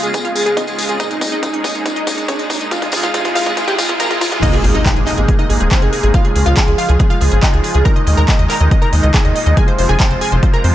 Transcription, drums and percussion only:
0.04 closed hi-hat soft
0.04 tambourine soft
0.14 kick loud
0.14 closed hi-hat medium
0.14 tambourine medium
0.25 closed hi-hat soft
0.35 open hi-hat loud
0.35 tambourine medium
0.46 closed hi-hat soft
0.57 kick loud
0.57 closed hi-hat medium
0.57 tambourine medium
0.67 closed hi-hat soft
0.67 tambourine soft
0.79 open hi-hat loud
0.79 tambourine medium
0.89 closed hi-hat soft
0.89 tambourine soft
1.00 kick loud
1.00 closed hi-hat medium
1.00 tambourine medium
1.11 closed hi-hat soft
1.11 tambourine soft
1.21 kick loud
1.21 open hi-hat loud
1.21 tambourine loud
1.32 closed hi-hat soft
1.32 tambourine soft
1.43 kick loud
1.43 closed hi-hat medium
1.43 tambourine soft
1.54 closed hi-hat soft
1.64 kick loud
1.64 open hi-hat loud
1.64 tambourine medium
1.75 closed hi-hat soft
1.75 tambourine soft
1.86 kick loud
1.86 closed hi-hat medium
1.86 tambourine medium
1.96 closed hi-hat soft
2.07 kick loud
2.07 open hi-hat loud
2.07 tambourine medium
2.18 closed hi-hat soft
2.18 tambourine soft
2.29 kick loud
2.29 closed hi-hat medium
2.29 tambourine soft
2.39 closed hi-hat soft
2.39 tambourine soft
2.50 kick loud
2.50 open hi-hat medium
2.50 tambourine medium
2.61 closed hi-hat soft
2.61 tambourine soft
2.71 kick loud
2.71 closed hi-hat medium
2.71 tambourine medium
2.82 kick medium
2.82 closed hi-hat soft
2.82 tambourine soft
2.92 kick loud
2.92 open hi-hat loud
2.92 tambourine medium
3.04 kick loud
3.04 closed hi-hat soft
3.04 tambourine soft
3.14 kick loud
3.14 closed hi-hat medium
3.14 tambourine medium
3.25 kick medium
3.25 closed hi-hat soft
3.25 tambourine soft
3.36 kick loud
3.36 open hi-hat loud
3.36 tambourine medium
3.46 kick medium
3.46 closed hi-hat soft
3.46 tambourine soft
3.57 kick loud
3.57 closed hi-hat loud
3.57 tambourine medium
3.68 kick medium
3.68 closed hi-hat soft
3.68 tambourine soft
3.79 kick loud
3.79 open hi-hat loud
3.79 tambourine medium
3.89 kick medium
3.89 closed hi-hat soft
3.89 tambourine soft
4.00 kick loud
4.00 closed hi-hat loud
4.00 tambourine medium
4.11 kick medium
4.11 closed hi-hat soft
4.11 tambourine soft
4.21 kick loud
4.21 open hi-hat loud
4.21 tambourine medium
4.32 kick medium
4.32 closed hi-hat soft
4.32 tambourine soft
4.43 kick loud
4.43 closed hi-hat medium
4.43 crash loud
4.54 closed hi-hat soft
4.64 open hi-hat loud
4.75 closed hi-hat soft
4.86 kick loud
4.86 clap loud
4.86 closed hi-hat loud
4.96 closed hi-hat soft
5.07 clap soft
5.07 open hi-hat loud
5.18 closed hi-hat soft
5.29 kick loud
5.29 closed hi-hat loud
5.39 closed hi-hat soft
5.50 open hi-hat loud
5.61 closed hi-hat soft
5.71 kick loud
5.71 clap loud
5.71 closed hi-hat medium
5.82 closed hi-hat soft
5.93 open hi-hat loud
6.03 closed hi-hat soft
6.14 kick loud
6.14 closed hi-hat medium
6.25 closed hi-hat soft
6.36 open hi-hat loud
6.46 closed hi-hat soft
6.57 kick loud
6.57 clap loud
6.57 closed hi-hat loud
6.68 closed hi-hat soft
6.78 open hi-hat loud
6.89 closed hi-hat soft
7.00 kick loud
7.00 closed hi-hat medium
7.11 closed hi-hat soft
7.21 open hi-hat loud
7.32 closed hi-hat soft
7.43 kick loud
7.43 clap loud
7.43 closed hi-hat medium
7.54 closed hi-hat soft
7.64 open hi-hat loud
7.75 closed hi-hat soft
7.86 kick loud
7.86 closed hi-hat medium
7.96 closed hi-hat soft
8.07 open hi-hat loud
8.18 closed hi-hat soft
8.28 kick loud
8.28 clap loud
8.28 closed hi-hat medium
8.39 closed hi-hat soft
8.50 clap soft
8.50 open hi-hat loud
8.61 closed hi-hat soft
8.71 kick loud
8.71 closed hi-hat medium
8.82 closed hi-hat soft
8.93 open hi-hat loud
9.03 closed hi-hat soft
9.14 kick loud
9.14 clap loud
9.14 closed hi-hat medium
9.25 closed hi-hat soft
9.36 open hi-hat loud
9.46 closed hi-hat soft
9.57 kick loud
9.57 closed hi-hat medium
9.68 closed hi-hat soft
9.79 open hi-hat loud
9.89 closed hi-hat soft
10.00 kick loud
10.00 clap loud
10.00 closed hi-hat medium
10.11 closed hi-hat soft
10.21 open hi-hat loud
10.32 closed hi-hat soft
10.43 kick loud
10.43 closed hi-hat medium
10.54 closed hi-hat soft
10.64 open hi-hat loud

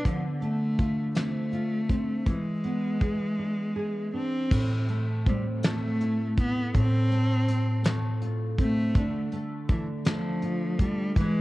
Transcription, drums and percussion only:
0.05 kick medium
0.05 closed hi-hat medium
0.42 closed hi-hat soft
0.79 kick medium
0.79 closed hi-hat medium
1.15 snare medium
1.15 closed hi-hat medium
1.53 closed hi-hat soft
1.89 kick medium
1.89 closed hi-hat medium
2.26 kick medium
2.26 closed hi-hat medium
2.64 closed hi-hat soft
3.01 kick medium
3.01 closed hi-hat medium
4.51 kick loud
4.51 crash medium
4.89 closed hi-hat soft
5.26 kick medium
5.26 closed hi-hat medium
5.63 snare loud
5.63 closed hi-hat medium
6.01 closed hi-hat soft
6.37 kick medium
6.37 closed hi-hat medium
6.75 kick loud
6.75 closed hi-hat medium
7.12 closed hi-hat soft
7.48 closed hi-hat medium
7.84 snare loud
7.84 closed hi-hat loud
8.22 closed hi-hat medium
8.59 kick medium
8.59 closed hi-hat medium
8.95 kick loud
8.95 closed hi-hat medium
9.32 closed hi-hat soft
9.69 kick medium
9.69 closed hi-hat medium
10.05 snare loud
10.05 closed hi-hat medium
10.42 closed hi-hat medium
10.79 kick medium
10.79 closed hi-hat medium
11.16 kick loud
11.16 closed hi-hat medium

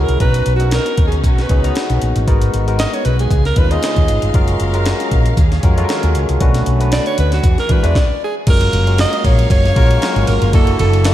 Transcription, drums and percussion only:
0.09 closed hi-hat medium
0.20 kick loud
0.20 closed hi-hat medium
0.34 closed hi-hat medium
0.46 closed hi-hat medium
0.60 closed hi-hat soft
0.71 snare loud
0.71 closed hi-hat medium
0.86 closed hi-hat medium
0.97 kick medium
0.97 closed hi-hat medium
1.12 closed hi-hat medium
1.24 kick loud
1.24 closed hi-hat medium
1.38 snare soft
1.38 closed hi-hat soft
1.49 kick medium
1.49 closed hi-hat medium
1.64 closed hi-hat medium
1.76 snare loud
1.76 closed hi-hat medium
1.90 closed hi-hat soft
2.02 closed hi-hat medium
2.16 closed hi-hat medium
2.28 kick loud
2.28 closed hi-hat medium
2.42 closed hi-hat medium
2.54 closed hi-hat medium
2.68 closed hi-hat soft
2.79 snare loud
2.79 closed hi-hat medium
2.94 closed hi-hat medium
3.05 closed hi-hat medium
3.19 closed hi-hat medium
3.31 kick loud
3.31 closed hi-hat loud
3.45 snare soft
3.45 closed hi-hat soft
3.56 kick medium
3.56 closed hi-hat medium
3.71 closed hi-hat medium
3.83 snare loud
3.83 closed hi-hat medium
3.96 kick medium
3.96 closed hi-hat soft
4.08 closed hi-hat medium
4.22 closed hi-hat medium
4.34 kick loud
4.34 closed hi-hat medium
4.48 closed hi-hat medium
4.60 closed hi-hat medium
4.74 closed hi-hat soft
4.86 snare loud
4.86 closed hi-hat medium
5.00 closed hi-hat medium
5.12 kick medium
5.12 closed hi-hat medium
5.26 closed hi-hat medium
5.37 kick loud
5.37 closed hi-hat medium
5.52 snare soft
5.52 closed hi-hat soft
5.63 kick medium
5.63 closed hi-hat medium
5.78 closed hi-hat medium
5.89 snare loud
5.89 closed hi-hat medium
6.03 closed hi-hat soft
6.15 closed hi-hat medium
6.29 closed hi-hat medium
6.41 kick loud
6.41 closed hi-hat medium
6.54 snare soft
6.54 closed hi-hat medium
6.66 closed hi-hat medium
6.81 closed hi-hat soft
6.92 snare loud
6.92 closed hi-hat loud
7.06 closed hi-hat medium
7.18 closed hi-hat medium
7.32 snare soft
7.32 closed hi-hat medium
7.44 kick loud
7.44 closed hi-hat loud
7.58 snare soft
7.58 closed hi-hat soft
7.69 kick medium
7.69 closed hi-hat medium
7.84 closed hi-hat medium
7.95 kick loud
7.95 snare medium
8.47 kick loud
8.47 crash loud
8.47 ride medium
8.61 ride medium
8.73 ride medium
8.87 ride soft
8.98 snare loud
8.98 ride medium
9.13 ride soft
9.25 kick medium
9.25 ride medium
9.39 ride medium
9.50 kick loud
9.50 ride medium
9.65 snare soft
9.65 ride soft
9.76 kick medium
9.76 ride medium
9.91 ride medium
10.02 snare loud
10.02 ride medium
10.16 ride soft
10.27 ride medium
10.42 ride soft
10.53 kick loud
10.53 ride medium
10.67 ride medium
10.79 ride medium
10.93 ride soft
11.04 snare loud
11.04 ride medium

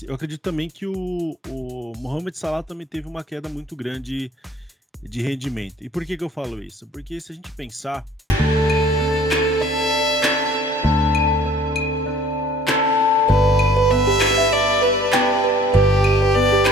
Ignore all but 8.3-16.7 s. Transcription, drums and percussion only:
8.70 claves medium
9.31 clap medium
9.31 claves medium
10.23 clap medium
11.15 claves medium
11.76 claves medium
12.67 clap medium
13.59 claves medium
14.21 clap medium
14.21 claves medium
15.12 clap medium
16.04 claves medium
16.65 clap medium
16.65 claves medium

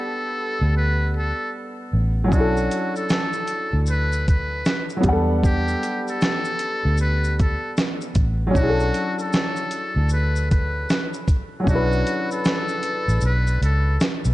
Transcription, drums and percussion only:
2.32 kick medium
2.32 shaker medium
2.57 shaker soft
2.71 closed hi-hat medium
2.71 shaker soft
2.96 shaker soft
3.09 snare loud
3.09 shaker medium
3.33 shaker soft
3.48 closed hi-hat medium
3.48 shaker soft
3.86 shaker medium
4.13 shaker medium
4.28 kick medium
4.28 closed hi-hat soft
4.28 shaker soft
4.66 snare loud
4.66 shaker medium
4.90 shaker medium
5.04 kick medium
5.04 closed hi-hat medium
5.04 shaker soft
5.44 kick loud
5.44 shaker medium
5.68 shaker soft
5.83 closed hi-hat medium
5.83 shaker soft
6.08 shaker soft
6.21 snare loud
6.21 shaker medium
6.45 shaker soft
6.59 closed hi-hat medium
6.59 shaker soft
6.98 shaker medium
7.24 shaker medium
7.40 kick medium
7.40 closed hi-hat medium
7.40 shaker soft
7.77 snare loud
7.77 shaker medium
8.01 shaker medium
8.15 kick medium
8.15 closed hi-hat medium
8.15 shaker soft
8.55 kick medium
8.55 shaker medium
8.80 shaker soft
8.94 closed hi-hat medium
8.94 shaker soft
9.19 shaker soft
9.33 snare medium
9.33 shaker medium
9.56 shaker soft
9.71 closed hi-hat medium
9.71 shaker soft
10.09 shaker medium
10.36 shaker soft
10.51 kick medium
10.51 closed hi-hat soft
10.51 shaker soft
10.90 snare loud
10.90 shaker medium
11.14 shaker medium
11.28 kick medium
11.28 closed hi-hat medium
11.28 shaker soft
11.67 kick loud
11.67 shaker medium
11.92 shaker soft
12.07 closed hi-hat medium
12.07 shaker soft
12.31 shaker soft
12.45 snare loud
12.45 shaker medium
12.68 shaker soft
12.83 closed hi-hat medium
12.83 shaker soft
13.09 shaker soft
13.21 shaker medium
13.47 shaker soft
13.63 closed hi-hat medium
13.63 shaker soft
14.01 snare loud
14.01 shaker medium
14.25 shaker medium

